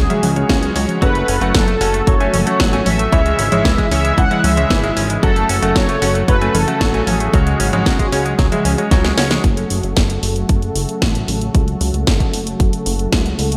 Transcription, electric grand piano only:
0.10 0.33 C#3 medium
0.10 0.33 G#3 medium
0.10 0.33 C#4 medium
0.10 0.33 F#4 medium
0.10 0.33 E5 medium
0.36 0.47 C#3 medium
0.36 0.47 G#3 medium
0.36 0.47 C#4 medium
0.36 0.47 F#4 medium
0.36 0.47 C#5 medium
0.49 0.73 C#3 medium
0.49 0.73 G#3 medium
0.49 0.73 C#4 medium
0.49 0.73 F#4 medium
0.49 0.73 C#5 medium
0.76 0.99 G#3 medium
0.76 0.99 C#4 medium
0.76 0.99 F#4 medium
0.76 0.99 C#5 medium
1.02 1.38 F#3 medium
1.02 1.38 C#4 medium
1.02 1.38 F#4 medium
1.02 1.38 A4 medium
1.02 1.38 F#5 loud
1.41 1.62 F#3 medium
1.41 1.62 C#4 medium
1.41 1.62 F#4 medium
1.41 1.62 A4 medium
1.41 1.62 F#5 loud
1.81 2.01 F#3 medium
1.81 2.01 C#4 medium
1.81 2.01 F#4 medium
1.81 2.01 A4 medium
1.81 2.01 F#5 medium
2.20 2.44 F#3 medium
2.20 2.44 C#4 medium
2.20 2.44 F#4 medium
2.20 2.44 A4 medium
2.20 2.44 G#5 medium
2.47 2.70 F#3 medium
2.47 2.70 C#4 medium
2.47 2.70 F#4 medium
2.47 2.70 A4 medium
2.47 2.70 F#5 medium
2.73 3.09 F#3 medium
2.73 3.09 C#4 medium
2.73 3.09 F#4 medium
2.73 3.09 A4 medium
2.73 3.09 G#5 medium
3.13 3.49 C#3 medium
3.13 3.49 G#3 medium
3.13 3.49 C#4 medium
3.13 3.49 E4 medium
3.13 3.49 C#5 loud
3.52 3.72 C#3 medium
3.52 3.72 G#3 medium
3.52 3.72 C#4 medium
3.52 3.72 E4 medium
3.52 3.72 C#5 loud
3.91 4.12 C#3 medium
3.91 4.12 G#3 medium
3.91 4.12 C#4 medium
3.91 4.12 E4 medium
3.91 4.12 C#5 loud
4.31 4.54 C#3 medium
4.31 4.54 G#3 medium
4.31 4.54 C#4 medium
4.31 4.54 E4 medium
4.31 4.54 E5 medium
4.57 4.80 C#3 medium
4.57 4.80 G#3 medium
4.57 4.80 C#4 medium
4.57 4.80 E4 medium
4.57 4.80 C#5 medium
4.84 5.20 C#3 medium
4.84 5.20 G#3 medium
4.84 5.20 C#4 medium
4.84 5.20 E4 medium
4.84 5.20 E5 medium
5.23 5.59 F#3 medium
5.23 5.59 C#4 medium
5.23 5.59 F#4 medium
5.23 5.59 A4 medium
5.23 5.59 F#5 loud
5.62 5.83 F#3 medium
5.62 5.83 C#4 medium
5.62 5.83 F#4 medium
5.62 5.83 A4 medium
5.62 5.83 F#5 loud
6.02 6.22 F#3 medium
6.02 6.22 C#4 medium
6.02 6.22 F#4 medium
6.02 6.22 A4 medium
6.02 6.22 F#5 loud
6.41 6.65 F#3 medium
6.41 6.65 C#4 medium
6.41 6.65 F#4 medium
6.41 6.65 A4 medium
6.41 6.65 G#5 medium
6.68 6.91 F#3 medium
6.68 6.91 C#4 medium
6.68 6.91 F#4 medium
6.68 6.91 A4 medium
6.68 6.91 F#5 medium
6.94 7.30 F#3 medium
6.94 7.30 C#4 medium
6.94 7.30 F#4 medium
6.94 7.30 A4 medium
6.94 7.30 G#5 medium
7.33 7.70 C#3 medium
7.33 7.70 G#3 medium
7.33 7.70 C#4 medium
7.33 7.70 F#4 medium
7.33 7.70 C#5 loud
7.73 7.93 C#3 medium
7.73 7.93 G#3 medium
7.73 7.93 C#4 medium
7.73 7.93 F#4 medium
7.73 7.93 C#5 loud
8.12 8.33 C#3 medium
8.12 8.33 G#3 medium
8.12 8.33 C#4 medium
8.12 8.33 F#4 medium
8.12 8.33 C#5 medium
8.52 8.75 C#3 medium
8.52 8.75 G#3 medium
8.52 8.75 C#4 medium
8.52 8.75 F#4 medium
8.52 8.75 E5 medium
8.78 8.89 C#3 medium
8.78 8.89 G#3 medium
8.78 8.89 C#4 medium
8.78 8.89 F#4 medium
8.78 8.89 C#5 medium
8.91 9.15 C#3 medium
8.91 9.15 G#3 medium
8.91 9.15 C#4 medium
8.91 9.15 F#4 medium
8.91 9.15 C#5 medium
9.18 9.41 G#3 medium
9.18 9.41 C#4 medium
9.18 9.41 F#4 medium
9.18 9.41 C#5 medium

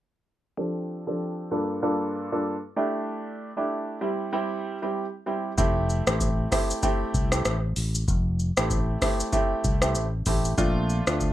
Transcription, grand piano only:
0.57 1.03 F3 medium
0.57 1.03 C4 medium
0.57 1.03 D4 medium
0.57 1.03 G4 medium
0.57 1.03 A4 medium
1.07 1.48 F3 medium
1.07 1.48 C4 medium
1.07 1.48 D4 medium
1.07 1.49 G4 medium
1.07 1.49 A4 medium
1.51 1.80 G2 medium
1.51 1.81 A#3 medium
1.51 1.81 D4 medium
1.51 1.81 F4 medium
1.51 1.81 A4 medium
1.82 2.28 G2 medium
1.82 2.28 A#3 medium
1.82 2.28 D4 medium
1.82 2.28 F4 medium
1.82 2.28 A4 medium
2.32 2.54 G2 medium
2.32 2.54 A#3 medium
2.32 2.54 D4 medium
2.32 2.54 F4 medium
2.32 2.55 A4 medium
2.76 3.50 A3 medium
2.76 3.50 D4 medium
2.76 3.50 E4 medium
2.76 3.50 G4 loud
3.57 3.98 A3 medium
3.57 3.98 D4 medium
3.57 3.98 E4 medium
3.57 3.98 G4 medium
4.01 4.30 G3 medium
4.01 4.31 C4 medium
4.01 4.31 E4 medium
4.01 4.31 G4 medium
4.33 4.78 G3 medium
4.33 4.78 C4 medium
4.33 4.78 E4 medium
4.33 4.78 G4 medium
4.82 5.04 G3 medium
4.82 5.04 C4 medium
4.82 5.05 E4 medium
4.82 5.05 G4 medium
5.26 5.51 G3 medium
5.26 5.51 C4 medium
5.26 5.51 E4 medium
5.26 5.51 G4 medium
5.58 6.03 A3 medium
5.58 6.03 C4 medium
5.58 6.03 E4 medium
5.58 6.03 G4 loud
6.07 6.48 A3 medium
6.07 6.48 C4 medium
6.07 6.48 E4 medium
6.07 6.48 G4 medium
6.51 6.81 A3 medium
6.51 6.81 C4 medium
6.51 6.81 E4 medium
6.51 6.81 G4 medium
6.83 7.28 A3 medium
6.83 7.28 C4 medium
6.83 7.28 E4 medium
6.83 7.28 G4 loud
7.32 7.54 A3 medium
7.32 7.54 C4 medium
7.32 7.54 E4 medium
7.32 7.55 G4 medium
8.57 8.98 A3 medium
8.57 8.98 C4 medium
8.57 8.98 E4 medium
8.57 8.99 G4 medium
9.01 9.31 A3 medium
9.01 9.31 C4 medium
9.01 9.31 E4 medium
9.01 9.31 G4 medium
9.32 9.78 A3 medium
9.32 9.78 C4 medium
9.32 9.78 E4 medium
9.32 9.78 G4 loud
9.82 10.04 A3 medium
9.82 10.04 C4 medium
9.82 10.05 E4 medium
9.82 10.05 G4 medium
10.26 10.51 A3 medium
10.26 10.51 C4 medium
10.26 10.51 E4 medium
10.26 10.51 G4 medium
10.57 11.03 A3 medium
10.57 11.03 C4 medium
10.57 11.03 D4 medium
10.57 11.03 F4 loud
11.07 11.32 A3 medium
11.07 11.32 C4 medium
11.07 11.32 D4 medium
11.07 11.32 F4 medium

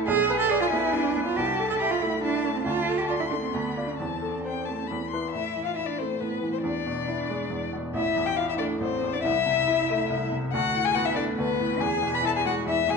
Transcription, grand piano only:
0.00 0.11 C2 medium
0.00 0.11 A3 medium
0.00 0.11 E4 medium
0.00 0.11 A4 medium
0.00 0.11 C5 medium
0.08 1.32 B1 medium
0.30 0.64 B4 medium
0.51 0.85 D5 medium
0.73 1.07 B3 medium
0.94 1.28 E4 medium
1.17 1.37 B3 medium
1.38 2.63 C2 medium
1.59 1.93 A4 medium
1.82 2.15 E5 soft
2.01 2.36 A3 soft
2.23 2.57 E4 medium
2.45 2.66 A3 soft
2.66 3.51 D2 medium
2.89 3.23 A4 soft
3.10 3.45 D5 soft
3.31 3.53 A3 soft
3.54 3.97 D2 medium
3.77 3.97 F4 soft
3.77 3.97 D5 soft
4.00 4.87 E2 soft
4.22 4.57 A4 soft
4.45 4.81 C5 soft
4.68 4.90 A3 soft
4.91 5.33 E2 soft
5.13 5.32 E4 soft
5.13 5.32 B4 soft
5.35 6.19 A2 soft
5.56 5.91 E3 soft
5.79 6.13 E4 soft
6.00 6.35 A3 soft
6.21 6.63 A2 soft
6.42 6.64 E3 soft
6.64 7.49 E2 medium
6.86 7.21 B2 soft
7.08 7.43 E4 soft
7.29 7.64 G#3 soft
7.50 7.93 E2 soft
7.73 7.95 B2 soft
7.94 8.79 A1 medium
8.16 8.51 E2 soft
8.37 8.72 E4 soft
8.59 8.94 A3 soft
8.80 9.23 A1 medium
9.02 9.24 E2 soft
9.24 10.08 C2 medium
9.46 9.81 C3 soft
9.67 10.02 E4 soft
9.90 10.24 A3 soft
10.10 10.52 C2 medium
10.32 10.54 C3 soft
10.53 11.37 D2 medium
10.74 11.09 A2 soft
10.95 11.30 B3 medium
11.16 11.51 A3 soft
11.38 11.80 D2 medium
11.59 11.81 A2 soft
11.80 12.65 E2 medium
12.02 12.37 B2 soft
12.23 12.58 E4 medium
12.45 12.80 G#3 soft
12.67 12.96 E2 medium
12.88 12.96 B2 soft

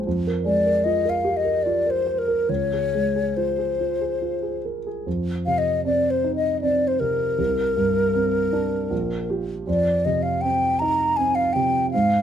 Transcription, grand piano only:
0.07 2.45 F2 soft
0.27 0.57 A#4 soft
0.45 0.76 G#3 soft
0.66 0.97 A#4 soft
0.86 1.17 F4 soft
1.05 1.37 A#4 soft
1.25 1.57 G4 soft
1.45 1.77 A#4 soft
1.66 1.98 F4 soft
1.86 2.19 A#4 soft
2.07 2.27 C5 soft
2.28 2.49 A#4 soft
2.49 5.02 C#2 soft
2.73 3.07 G#4 soft
2.95 3.29 G#3 soft
3.16 3.50 G#4 soft
3.37 3.71 F4 soft
3.58 3.92 G#4 soft
3.80 4.13 F4 soft
4.01 4.34 G#4 soft
4.22 4.56 F4 soft
4.43 4.77 G#4 soft
4.65 4.86 A#4 soft
4.87 5.07 G#4 soft
5.06 7.35 F2 soft
5.47 6.09 C3 soft
5.85 6.47 C4 soft
6.24 6.86 D#4 soft
6.63 7.24 C4 soft
7.00 7.39 C3 soft
7.39 8.88 C2 soft
7.77 8.38 G2 soft
8.14 8.76 C4 soft
8.53 8.91 D4 soft
8.90 9.64 A#1 soft
9.30 9.64 F4 soft
9.30 9.64 G4 soft
9.67 11.89 F2 soft
10.05 10.66 C3 soft
10.43 11.03 C4 soft
10.82 11.41 D#4 soft
11.18 11.78 C4 soft
11.56 11.93 C3 soft
11.94 12.23 G#2 soft

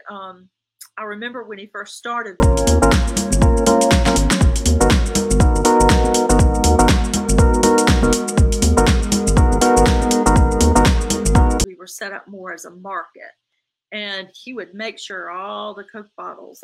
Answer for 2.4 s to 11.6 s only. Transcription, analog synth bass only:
2.40 2.63 G#1 medium
2.67 2.78 D#2 medium
2.82 2.89 G#1 medium
3.32 3.48 G#1 medium
4.16 4.27 G#1 medium
4.41 4.52 G#1 medium
4.66 4.76 D#2 medium
4.80 4.88 G#1 medium
5.30 5.47 G#1 medium
5.55 5.62 G#1 loud
5.80 5.87 G#1 loud
6.29 6.60 G#1 medium
6.64 6.75 D#2 medium
6.79 6.86 G#1 loud
7.28 7.45 G#1 medium
8.03 8.10 F#1 loud
8.38 8.48 G#1 medium
8.62 8.73 D#2 medium
8.77 8.84 G#1 loud
9.27 9.43 G#1 medium
9.52 9.59 G#1 loud
9.76 9.84 G#1 loud
10.26 10.56 G#1 medium
10.61 10.71 D#2 medium
10.76 10.83 G#1 loud
11.25 11.42 G#1 medium
11.60 11.64 G#1 loud

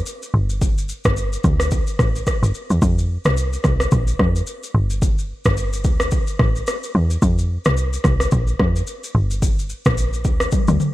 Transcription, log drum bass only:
0.34 0.93 G1 loud
1.05 1.37 G1 medium
1.44 1.80 D2 medium
1.99 2.22 A1 medium
2.43 2.52 G1 medium
2.70 2.80 E2 medium
2.82 3.18 F2 loud
3.25 3.58 C2 medium
3.65 3.87 C2 medium
3.92 4.15 A#1 medium
4.19 4.42 F2 medium
4.75 5.33 G1 loud
5.46 5.86 G1 medium
5.85 6.21 D2 loud
6.40 6.62 A1 medium
6.95 7.18 E2 medium
7.22 7.58 F2 loud
7.66 7.98 C2 medium
8.05 8.27 C2 medium
8.32 8.55 A#1 loud
8.60 8.82 F2 medium
9.15 9.74 G1 loud
9.86 10.26 A#1 medium
10.25 10.48 D2 medium
10.68 10.78 D2 medium

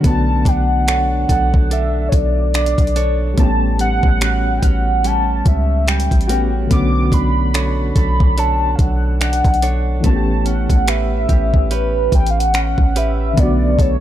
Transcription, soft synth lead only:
0.06 0.49 A5 loud
0.48 1.30 F#5 loud
1.31 1.74 F#5 medium
1.72 2.10 E5 loud
2.09 2.16 C#5 medium
2.14 2.55 D5 medium
2.56 3.17 D5 medium
3.39 3.77 A5 loud
3.81 4.53 F#5 loud
4.58 4.65 G5 medium
4.64 5.07 F#5 loud
5.06 5.49 A5 loud
5.47 5.90 E5 medium
5.89 6.54 G5 loud
6.72 7.15 D6 loud
7.14 7.97 B5 loud
7.97 8.41 B5 loud
8.39 8.77 A5 loud
8.75 8.82 F5 medium
8.81 9.22 F#5 medium
9.22 9.83 F#5 loud
10.05 10.49 A5 loud
10.47 10.91 F#5 medium
10.89 11.74 E5 loud
11.73 12.13 B4 medium
12.15 12.32 G5 medium
12.30 12.40 F5 medium
12.39 12.99 F#5 medium
12.98 13.41 E5 medium
13.40 13.82 D5 loud
13.81 14.00 C#5 medium

